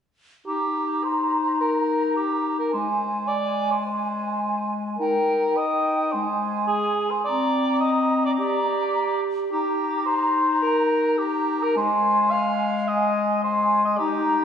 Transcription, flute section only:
0.47 2.70 A#5 soft
2.71 4.98 G#5 soft
5.00 6.10 G5 soft
6.13 7.26 G#5 soft
7.25 9.18 A#5 soft
9.49 10.58 A#5 soft
10.62 11.16 A#5 soft
11.17 11.73 A#5 soft
11.75 12.67 G#5 soft
12.89 13.42 G#5 soft
13.43 13.99 G#5 soft
13.99 14.44 A#5 soft

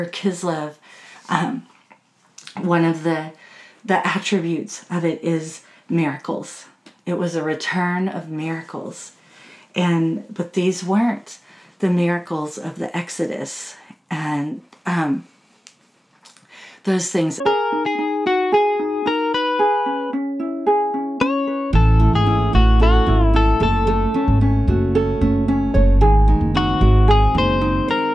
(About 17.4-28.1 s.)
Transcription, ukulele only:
17.40 17.50 C#4 medium
17.40 18.25 F#4 soft
17.40 17.50 C#5 medium
17.45 18.52 G#4 medium
17.72 17.97 D#4 medium
17.98 18.78 D#4 medium
18.26 19.65 F#4 soft
18.52 19.59 G#4 medium
18.79 19.04 D#4 medium
19.06 19.64 D#4 medium
19.59 20.65 G#4 medium
19.86 20.13 C#4 soft
20.13 20.93 C#4 medium
20.39 21.79 E4 soft
20.67 21.73 G#4 medium
20.94 21.20 C#4 medium
21.21 24.15 C#4 medium
21.47 21.79 B4 medium
22.00 22.26 E4 soft
22.27 22.54 E4 medium
22.55 23.07 F#4 soft
22.81 23.61 A4 medium
23.08 23.33 E4 medium
23.34 23.66 E4 medium
23.61 23.87 A4 medium
23.88 24.94 A4 medium
24.15 24.41 C#4 soft
24.42 25.20 C#4 medium
24.69 26.82 F#4 soft
24.95 25.74 A4 medium
25.21 25.47 C#4 medium
25.48 26.07 C#4 medium
25.74 26.06 C#5 medium
26.01 27.08 G#4 medium
26.29 26.54 D#4 soft
26.56 27.33 D#4 medium
26.82 28.14 F#4 soft
27.08 28.14 G#4 medium
27.35 27.60 D#4 medium
27.62 28.14 D#4 medium
27.88 28.14 C5 medium

